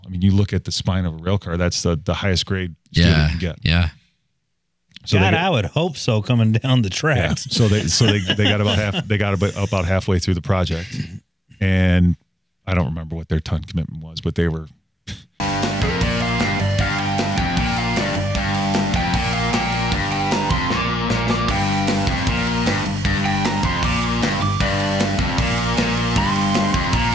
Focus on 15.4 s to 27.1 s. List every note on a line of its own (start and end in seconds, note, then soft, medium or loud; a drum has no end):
15.40 15.78 G1 loud
15.40 15.81 G2 loud
15.40 crash medium
15.62 snare loud
15.62 crash medium
15.82 16.00 F1 loud
15.82 16.01 F2 loud
15.82 16.02 A#4 medium
15.82 kick loud
15.82 snare soft
15.82 crash medium
16.01 16.38 A#1 loud
16.01 16.40 A#2 loud
16.01 16.21 D5 medium
16.01 kick loud
16.01 crash medium
16.20 16.60 F5 medium
16.20 crash medium
16.39 16.58 G1 medium
16.39 16.59 G2 loud
16.39 snare loud
16.39 crash medium
16.59 16.78 G1 medium
16.59 16.76 G2 medium
16.59 16.80 D5 medium
16.59 crash medium
16.78 17.34 G1 medium
16.78 17.38 G2 loud
16.78 16.99 F5 medium
16.78 kick loud
16.78 crash medium
16.98 17.18 G5 loud
16.98 crash medium
17.18 snare loud
17.18 crash medium
17.37 17.56 F1 loud
17.37 17.57 F2 loud
17.37 17.56 G5 loud
17.37 kick loud
17.37 crash medium
17.57 17.94 A#1 medium
17.57 17.97 A#2 loud
17.57 17.78 G5 loud
17.57 kick loud
17.57 crash medium
17.76 17.98 F5 medium
17.76 crash medium
17.96 18.15 G1 medium
17.96 18.16 G2 loud
17.96 18.36 D5 loud
17.96 snare loud
17.96 crash medium
18.15 18.34 G1 medium
18.15 18.33 G2 medium
18.15 crash medium
18.35 18.90 G1 loud
18.35 18.95 G2 loud
18.35 kick loud
18.35 crash medium
18.54 crash medium
18.74 snare loud
18.74 crash medium
18.94 19.13 F1 loud
18.94 19.14 F2 loud
18.94 19.14 G5 medium
18.94 kick loud
18.94 snare soft
18.94 crash medium
19.14 19.50 A#1 loud
19.14 19.53 A#2 loud
19.14 19.33 G5 medium
19.14 kick loud
19.14 crash loud
19.33 19.53 F5 loud
19.33 crash medium
19.53 19.90 A#1 medium
19.53 19.93 A#2 loud
19.53 19.92 G5 loud
19.53 snare loud
19.53 crash medium
19.72 crash medium
19.92 20.47 G1 loud
19.92 20.51 G2 loud
19.92 kick loud
19.92 crash medium
20.11 20.31 G5 loud
20.11 crash medium
20.31 20.50 A#5 loud
20.31 snare loud
20.31 crash medium
20.50 20.69 F1 medium
20.50 20.71 F2 loud
20.50 20.70 C6 medium
20.50 kick loud
20.50 crash medium
20.70 21.07 A#1 medium
20.70 21.09 A#2 loud
20.70 20.90 D6 loud
20.70 snare medium
21.10 21.46 A#1 medium
21.10 21.48 A#2 loud
21.10 snare medium
21.30 21.49 D6 loud
21.30 snare medium
21.48 22.03 G1 loud
21.48 22.07 G2 loud
21.48 21.88 G5 loud
21.48 kick loud
21.48 crash loud
21.68 crash medium
21.87 snare loud
21.87 crash medium
22.07 22.26 F1 loud
22.07 22.27 F2 loud
22.07 kick loud
22.07 snare soft
22.07 crash medium
22.27 22.63 A#1 loud
22.27 22.66 A#2 loud
22.27 kick loud
22.27 crash medium
22.47 crash medium
22.64 22.83 G1 medium
22.64 22.85 G2 loud
22.64 snare loud
22.64 crash medium
22.85 23.03 G1 medium
22.85 23.01 G2 medium
22.85 crash medium
23.05 23.60 G1 loud
23.05 23.63 G2 loud
23.05 kick loud
23.05 crash medium
23.25 23.45 G5 loud
23.25 crash medium
23.44 23.65 A#5 loud
23.44 snare loud
23.44 crash medium
23.63 23.81 F1 medium
23.63 23.82 F2 loud
23.63 23.83 C6 medium
23.63 kick loud
23.63 crash medium
23.82 24.19 A#1 loud
23.82 24.22 A#2 loud
23.82 24.03 D6 loud
23.82 kick loud
23.82 crash medium
24.03 crash medium
24.21 24.39 G1 medium
24.21 24.41 G2 loud
24.21 snare loud
24.21 crash medium
24.40 24.59 G1 medium
24.40 24.57 G2 medium
24.40 24.61 D6 loud
24.40 crash medium
24.60 25.15 G1 loud
24.60 25.19 G2 loud
24.60 24.99 D5 loud
24.60 kick loud
24.60 crash medium
24.80 crash medium
25.00 snare loud
25.00 crash medium
25.18 25.37 F1 medium
25.18 25.39 F2 loud
25.18 kick loud
25.18 snare soft
25.18 crash medium
25.38 25.75 A#1 loud
25.38 25.77 A#2 loud
25.38 kick loud
25.38 crash loud
25.58 crash medium
25.77 26.14 A#1 medium
25.77 26.16 A#2 loud
25.77 snare loud
25.77 crash medium
25.97 crash medium
26.16 26.71 G1 loud
26.16 26.74 G2 loud
26.16 26.93 C6 loud
26.16 kick loud
26.16 crash medium
26.36 crash medium
26.54 snare loud
26.54 crash medium
26.74 26.93 F1 medium
26.74 26.94 F2 loud
26.74 kick loud
26.74 crash medium
26.93 27.14 A#1 loud
26.93 27.14 A#2 loud
26.93 27.14 A#5 loud
26.93 kick loud
26.93 crash medium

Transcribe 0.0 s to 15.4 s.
I mean, you look at the spine of a rail car; that's the the highest grade steel you can get. Yeah. So God, they, I would hope so. Coming down the yeah. tracks. So they so they, they got about half they got about, about halfway through the project, and I don't remember what their ton commitment was, but they were